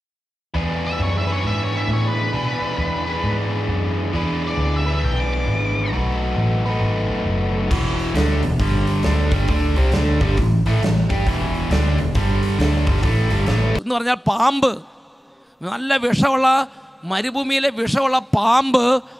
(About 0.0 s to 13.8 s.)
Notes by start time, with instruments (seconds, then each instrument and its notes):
0.54 picked electric bass E2, overdriven electric guitar E3 B3 D4 G#4 B4
0.87 lead electric guitar E5
1.00 picked electric bass F#2, lead electric guitar C#5
1.18 lead electric guitar E5
1.27 overdriven electric guitar E3 B3 D4 G#4 B4
1.32 lead electric guitar C#5
1.44 picked electric bass G#2, lead electric guitar E5
1.63 lead electric guitar C#5
1.77 lead electric guitar E5
1.88 picked electric bass A2
1.93 lead electric guitar C#5
2.08 lead electric guitar B4
2.33 picked electric bass B2, overdriven electric guitar E3 B3 D4 G#4 B4
2.62 muted picked electric bass stroke
2.78 picked electric bass E2
3.06 overdriven electric guitar E3 B3 D4 G#4 B4
3.24 picked electric bass G#2
3.68 picked electric bass F#2
4.13 picked electric bass E2, overdriven electric guitar E3 B3 D4 G#4 B4
4.47 lead electric guitar D5
4.58 picked electric bass D2
4.76 lead electric guitar E5
4.86 overdriven electric guitar E3 B3 D4 G#4 B4
5.04 picked electric bass B1, lead electric guitar G5
5.20 lead electric guitar D6
5.33 lead electric guitar D6
5.48 picked electric bass G#1
5.92 picked electric bass B1, overdriven electric guitar B2 F#3 A3 D#4 F#4 B4
6.37 picked electric bass A1
6.66 overdriven electric guitar B2 F#3 A3 D#4 F#4 B4
6.81 picked electric bass G#1
7.10 muted picked electric bass stroke
7.25 picked electric bass F#1
7.71 picked electric bass E1, overdriven electric guitar E2 B2 E3, kick, crash
7.99 open hi-hat
8.14 picked electric bass D2, overdriven electric guitar D3 A3 D4, snare, open hi-hat
8.43 picked electric bass E1, overdriven electric guitar E2 B2, open hi-hat
8.59 picked electric bass G1, overdriven electric guitar G2 D3 G3, kick, open hi-hat
8.87 open hi-hat
9.03 picked electric bass D2, overdriven electric guitar D3 A3 D4, snare, open hi-hat
9.31 picked electric bass G1, overdriven electric guitar G2 D3 G3, kick, open hi-hat
9.48 picked electric bass D2, overdriven electric guitar D3 A3 D4, kick, open hi-hat
9.76 picked electric bass C2, overdriven electric guitar C3 G3 C4, open hi-hat
9.92 picked electric bass D2, overdriven electric guitar D3 A3 D4, snare, open hi-hat
10.20 picked electric bass G1, overdriven electric guitar G2 D3 G3, kick, open hi-hat
10.37 picked electric bass A1, overdriven electric guitar A2 E3, kick, open hi-hat
10.66 picked electric bass A1, overdriven electric guitar A2 E3 A3, open hi-hat
10.82 picked electric bass A1, overdriven electric guitar A2 E3, snare, open hi-hat
11.09 picked electric bass G2, overdriven electric guitar G3 D4 G4, kick, open hi-hat
11.27 picked electric bass E1, overdriven electric guitar E2 B2 E3, kick, open hi-hat
11.54 open hi-hat
11.71 picked electric bass D2, overdriven electric guitar D3 A3 D4, snare, open hi-hat
11.98 picked electric bass E1, overdriven electric guitar E2 B2, open hi-hat
12.15 picked electric bass G1, overdriven electric guitar G2 D3 G3, kick, open hi-hat
12.43 open hi-hat
12.59 picked electric bass D2, overdriven electric guitar D3 A3 D4, snare, open hi-hat
12.86 picked electric bass G1, overdriven electric guitar G2 D3 G3, kick, open hi-hat
12.97 snare
13.03 picked electric bass A1, overdriven electric guitar A2 E3 A3, kick, open hi-hat
13.30 picked electric bass G1, overdriven electric guitar G2 D3 G3, open hi-hat
13.46 picked electric bass A1, overdriven electric guitar A2 E3 A3, snare, open hi-hat
13.75 picked electric bass D2, overdriven electric guitar D3 A3, kick, open hi-hat